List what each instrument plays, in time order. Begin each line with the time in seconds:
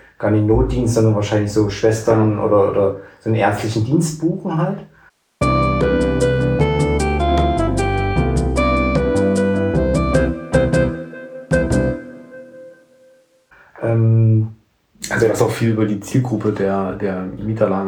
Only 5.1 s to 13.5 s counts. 5.41 analog synth bass C2, grand piano E3 B3 D4, alto saxophone D5, high conga, maracas
5.61 high conga, maracas
5.81 alto saxophone B4, high conga, maracas
5.90 grand piano E3 B3 D4
5.99 analog synth bass C2, high conga, maracas
6.21 alto saxophone B4, high conga, maracas
6.39 grand piano E3 B3 D4, high conga, maracas
6.59 analog synth bass D2, alto saxophone A4, high conga, maracas
6.78 grand piano E3 B3 D4, high conga, maracas
6.99 alto saxophone G4, high conga, maracas
7.19 alto saxophone F4, high conga, maracas
7.28 grand piano F3 C4 E4
7.38 high conga, maracas
7.57 analog synth bass G1, alto saxophone E4, high conga, maracas
7.67 grand piano F3 C4 E4
7.77 alto saxophone G4, high conga, maracas
7.97 high conga, maracas
8.16 analog synth bass C2, grand piano A3 B3 F4, high conga, maracas
8.36 high conga, maracas
8.56 grand piano B3 D4 E4, alto saxophone D5, high conga, maracas
8.76 high conga, maracas
8.95 alto saxophone B4, high conga, maracas
9.05 grand piano B3 D4 E4
9.14 analog synth bass G2, high conga, maracas
9.36 alto saxophone B4, high conga, maracas
9.54 grand piano B3 D4 E4, high conga, maracas
9.73 analog synth bass C2, alto saxophone C5, high conga, maracas
9.94 grand piano B3 D4 E4, alto saxophone D5, high conga, maracas
10.13 analog synth bass C2, grand piano B3 C4 E4, alto saxophone C5, high conga, maracas
10.52 analog synth bass C2, grand piano B3 C4 E4, alto saxophone C5, high conga, maracas
10.72 analog synth bass C2, grand piano B3 C4 E4, alto saxophone C5, high conga, maracas
11.51 analog synth bass C2, grand piano B3 C4 E4, alto saxophone C5, high conga, maracas
11.70 analog synth bass C2, grand piano B3 D4 E4, alto saxophone C5, low conga, maracas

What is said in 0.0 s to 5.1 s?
gar nicht Notdienst, sondern wahrscheinlich so Schwestern oder, oder so einen ärztlichen Dienst buchen halt.